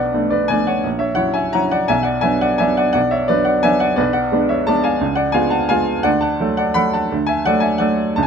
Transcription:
grand piano
Already playing: B1 D5 F#5
0.14 A3 B3 D4
0.30 B4 D5
0.48 A3 B3 D4 D5 G#5
0.67 C#5 F#5
0.84 A#1
0.99 C#5 E5
1.15 F#3 C#4 E4 C#5 F#5
1.34 E5 G#5
1.53 F#3 C#4 E4 F#5 A#5
1.71 D5 F#5
1.88 B1 E5 G#5
2.03 D5 F#5
2.21 F#3 B3 D4 E5 G#5
2.41 D5 F#5
2.58 F#3 B3 D4 E5 G#5
2.77 D5 F#5
2.93 B1 D5 F#5
3.11 C#5 E5
3.28 F#3 B3 D4 B4 D5
3.45 D5 F#5
3.63 F#3 B3 D4 E5 G#5
3.80 D5 F#5
3.96 B1 B4 D5
4.13 D5 F#5
4.32 G#3 B3 D4
4.49 C#5 E5
4.67 G#3 B3 D4 D5 A5
4.84 F5 G#5
5.01 C#2
5.15 D5 F#5
5.32 G#3 B3 F4 F5 G#5
5.50 F#5 A5
5.69 G#3 B3 F4 F5 G#5
6.03 D2 D5 F#5
6.21 F#5 A5
6.40 F#3 A3 A4
6.57 D5 F#5
6.74 F#3 A3 A4 F#5 B5
6.93 F#5 A5
7.12 D2
7.27 E5 G#5
7.45 F#3 A3 A4 D5 F#5
7.60 E5 G#5
7.78 F#3 A3 A4 D5 F#5
8.16 C#2 A5
8.23 G#5

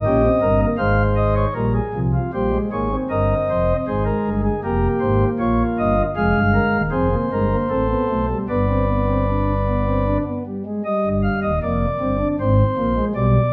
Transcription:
pipe organ
Already playing: D#5
0.05 A#1 A#2 C#4 G4
0.23 C4
0.41 G1 G2 A#4
0.59 A#3
0.77 G#1 G#2 G#3 C5 F5
1.16 D#5
1.35 C#5
1.54 A#1 A#2 G3 A#4
1.74 G#4
1.93 C2 C3 F3
2.13 F4
2.33 A#1 A#2 G3 G4 C5
2.51 G#3
2.72 G#1 G#2 A#3 G#4 C#5
2.90 C4
3.10 G1 G2 A#4 D#5
3.50 F1 F2 C5
3.87 G#1 G#2 G#3 G#4 C5
4.05 A#4
4.26 G1 G2
4.43 G#4
4.63 F1 F2 A#3 G4 A#4
5.00 G#1 G#2 C5
5.39 A#1 A#2 F4 C#5
5.78 G1 G2 D#5
6.16 F1 F2 G#3 G#4 F5
6.35 G1 G2
6.54 A#4
6.73 D#1 D#2
6.91 F1 F2 C4 G#4 C5
7.12 A#3
7.32 G1 G2 G#3 A#4
7.52 A#3
7.70 A1 A2 C4 A4
7.90 B3
8.09 B1 B2 A3
8.29 G3
8.49 G1 G2 B3 B4 D5
8.69 C4
8.88 B3
9.09 C4
9.28 D4
9.67 B3
9.87 C4
10.07 D4
10.26 B3
10.46 G3
10.66 G#3
10.84 G3 D#5
11.05 G1 G2
11.23 F5
11.42 D#1 D#2 D#5
11.62 F1 F2 A#3 D5
12.00 G1 G2 C4
12.19 D4
12.40 G#1 G#2 C4 C5
12.77 A#1 A#2 A#3
12.97 G#3
13.15 B1 B2 G3 D5

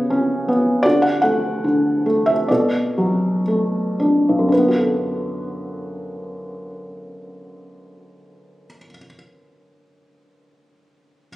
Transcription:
felt piano
Already playing: C#3 B3 F#4 C#5
0.10 C#4
0.48 B3
0.83 D3 F#4 D5
1.02 F#5
1.22 A3 F#5
1.64 D3
2.06 A3
2.26 E5
2.48 B2 A4 D5
2.98 F#3
3.48 A3
4.00 D4
4.29 B1
4.39 F#2
4.49 D3 B4
4.58 B3
4.68 F#4
4.78 A4

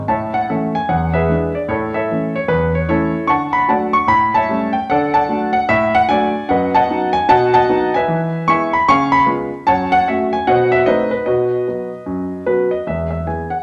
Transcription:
grand piano
0.08 A2 C#5 E5 A5
0.34 F#5
0.49 E3 A3 C#4 A4 C#5 E5
0.75 G#5
0.89 E2 F#5
1.14 G#4 B4 E5
1.29 E3 G#3 D4
1.55 D5
1.68 A2 E4 A4 C#5
1.94 A4 C#5 E5
2.11 E3 A3 C#4
2.36 C#5
2.48 E2 B4
2.75 C#5
2.88 E3 A3 C#4 E4 A4 C#5
3.27 D3 F#5 A5 C#6
3.53 B5
3.68 F#3 A3 D4 D5 F#5 A5
3.93 C#6
4.07 A2 B5
4.34 C#5 E5 A5
4.49 G3 A3 C#4
4.73 G5
4.90 D3 A4 D5 F#5
5.14 D5 F#5 A5
5.29 F#3 A3 D4
5.53 F#5
5.69 A2 E5
5.95 F#5
6.08 F#3 A3 D4 D5 G#5
6.49 F#2 B4 D#5 F#5
6.75 D#5 F#5 A5
6.89 F#3 B3 D#4
7.13 G#5
7.29 B2 D#5 F#5 A5
7.54 D#5 F#5 A5
7.69 F#3 B3 D#4
7.94 B4 E5 G#5
8.08 E3
8.48 G#3 B3 E4 E5 G#5 C#6
8.73 B5
8.88 C#3 F5 G#5 C#6
9.12 B5
9.26 G#3 B3 F4
9.67 F#2 C#5 F#5 A5
9.92 F#5
10.08 A3 C#4 F#4 E5
10.33 G#5
10.47 B2 C5 D#5 F#5
10.72 E5
10.86 A3 C4 D#4 B4 C5 D#5
11.11 B4
11.26 B2 F#4 B4 D#5
11.68 F#3 B3 F#4
12.06 F#2
12.46 F#3 B3 F#4 B4
12.71 D#5
12.87 E2 G#3 E5
13.11 E5
13.27 E3 B3 G#4 G#5
13.50 F#5

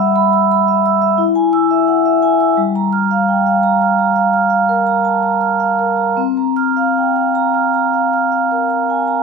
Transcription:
vibraphone
Already playing: G3 F#5 B5 E6
0.00 E5
0.16 B5
0.33 E6
0.52 B5
0.68 E5
0.86 E6
1.02 E5
1.18 E4
1.35 G#5
1.53 E6
1.71 E5
1.88 F#5
2.06 E5
2.22 G#5
2.40 E6
2.57 G3
2.75 A#5
2.93 F6
3.11 F5
3.29 G5
3.46 F5
3.63 A#5
3.82 F6
3.99 A#5
4.16 F5
4.34 F6
4.50 F5
4.69 A#4
4.87 A#5
5.05 A5
5.23 A#5
5.41 F6
5.60 F5
5.79 A#4
5.97 A#5
6.17 C4
6.37 A#5
6.56 F6
6.77 F5
6.98 G5
7.16 F5
7.35 A#5
7.54 F6
7.74 A#5
7.94 F5
8.13 F6
8.32 F5
8.52 A#4
8.70 A#5
8.90 G#5
9.07 A#5

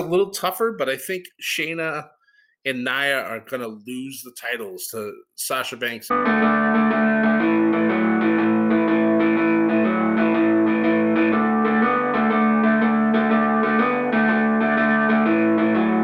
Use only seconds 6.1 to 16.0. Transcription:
clean electric guitar
Already playing: D3 B3
6.25 D3 A3
6.42 D3 A3
6.74 D3 A3
6.91 D3 A3
7.23 D3 A3
7.40 A2 E3
7.73 A2 E3
7.89 A2 F#3
8.21 A2 E3
8.38 A2 E3
8.70 A2 E3
8.88 A2 E3
9.20 A2 E3
9.37 A2 E3
9.69 A2 E3
9.84 A2 F#3
10.17 A2 E3
10.34 A2 E3
10.67 A2 E3
10.84 A2 E3
11.16 A2 E3
11.32 D3 A3
11.65 D3 A3
11.82 D3 B3
12.14 D3 A3
12.30 D3 A3
12.63 D3 A3
12.81 D3 A3
13.14 D3 A3
13.30 D3 A3
13.63 D3 A3
13.79 D3 B3
14.12 D3 A3
14.28 D3 A3
14.60 D3 A3
14.77 D3 A3
15.09 D3 A3
15.26 A2 E3
15.58 A2 E3
15.75 A2 F#3

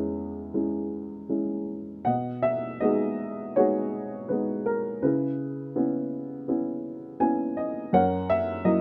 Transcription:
upright piano
Already playing: E2 G#3 C#4 E4 G#4 C#5 E5
0.54 G#3 C#4 E4
1.29 G#3 C#4 E4
2.05 B2 D#5 F#5
2.42 E5
2.80 G#3 B3 D#4 F#4 G#4 D#5
3.56 G#3 B3 D#4 F#4 G#4 C#5
4.28 G#3 B3 D#4 B4
4.66 A#4
5.02 C#3 E4 G#4 B4
5.76 B3 C#4 E4
6.48 B3 C#4 E4
7.20 B3 C#4 E4 G#5
7.57 D#5
7.93 F#2 A#4 C#5 F#5
8.30 E5
8.65 F#3 A#3 E4 D#5

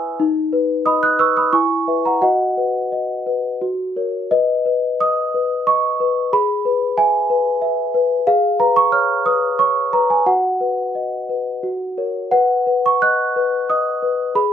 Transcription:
celesta
Already playing: E4 B4 E5 G#5 B5 C#6 D#6 E6
0.20 D#4
0.53 B4
0.86 D#5 B5 D#6
1.03 D#6 F#6
1.19 B4 C#6 E6
1.37 B5 D#6
1.53 E4 G#5 C#6
1.88 B4 E5
2.05 F#5 A#5
2.22 F#4 D#5 F#5
2.57 B4
2.92 D#5
3.27 B4
3.61 F#4
3.96 A#4 C#5
4.31 B4 D#5
4.66 B4
5.01 D#5 D#6
5.34 B4
5.67 D#5 C#6
6.00 B4
6.33 G#4 B5
6.65 B4
6.98 E5 G#5
7.30 B4
7.62 E5
7.94 B4
8.27 G#4 F5
8.60 B4 A#5
8.76 C#6
8.92 C#5 F6
9.26 B4 D#6
9.59 C#5 C#6
9.93 B4 A#5
10.10 G#5
10.26 F#4 F#5
10.61 B4
10.95 D#5
11.29 B4
11.63 F#4
11.98 A#4 C#5
12.31 B4 F#5
12.67 B4
12.86 C#6
13.02 D#5 F#6
13.36 B4
13.70 D#5 D#6
14.02 B4
14.35 G#4 B5

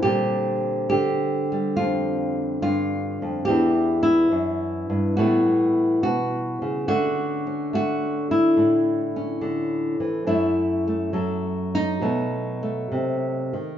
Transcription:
nylon-string guitar
0.03 A#2 D3 G3 C4 G4
0.90 D3 G4
1.52 G3
1.77 F2 F4
2.62 G2 F4
3.22 F2
3.45 E2 E3 G4
3.50 D4
4.03 E4
4.32 F#2
4.90 G2
5.17 A2 E3 G3 B3 F#4
6.03 B2 F#4
6.62 C#3
6.88 D3 A3 C#4 F#4
7.47 C#4
7.73 A3 F#4
8.31 E4
8.57 A2
9.16 C#4
9.41 D3
10.00 E3
10.27 F#2 F#3 A3 E4
10.88 A3
11.13 F#3 A4
11.75 D#4
12.01 B2 F#3 A3
12.63 A3
12.92 C3
13.53 D#3

